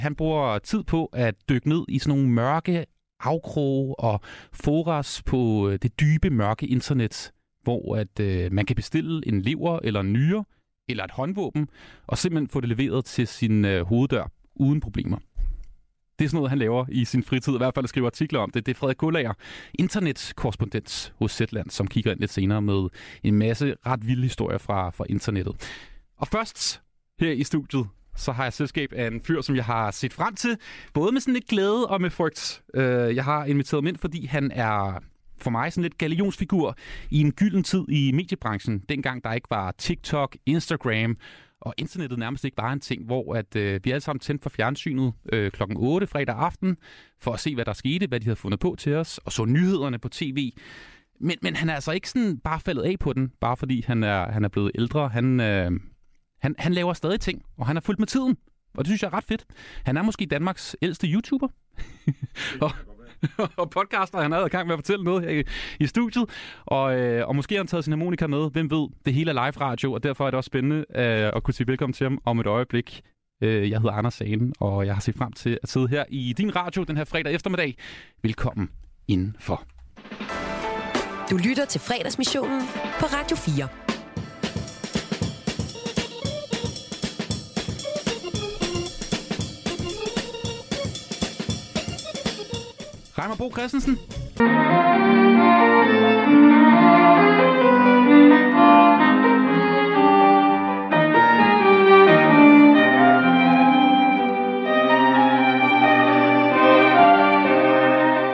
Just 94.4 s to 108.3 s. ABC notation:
X:1
M:2/4
L:1/8
Q:1/4=129
K:Bbmix
V:1 name="Violin"
E F G2 | z d z f | z d z d | [K:Gphr] z d z d |
z =B z B | z c z _d | z d z =B | e b a g |
g e d2 | e f g a | g2 z2 | e b a g |
g e d2 | c g f d | c3 z |]
V:2 name="Violin"
E F G2 | F B =A2 | D E F2 | [K:Gphr] A c =B2 |
D E F2 | E B A2 | G3 z | E B A G |
G E D2 | G2 F2 | D2 G2- | G4 |
G4 | G2 G2 | G2 E G |]
V:3 name="Viola"
C2 B,2 | D2 C2 | B,2 D2 | [K:Gphr] C2 =B,2 |
=B,2 D2 | C2 _D2 | D3 z | E B A G |
G E D2 | C4- | C2 =B, z | C4 |
D4 | E2 D2 | E3 z |]
V:4 name="Cello" clef=bass
E,, F,, G,,2 | B,,2 =A,,2 | B,,2 F,,2 | [K:Gphr] F,,2 G,,2 |
G,,2 D,,2 | A,,2 F,,2 | G,,2 G,,2 | E,, B,, A,, G,, |
G,, E,, D,,2 | C,2 F,,2 | G,,3 z | C,4 |
=B,,4 | C,2 G,,2 | C,3 z |]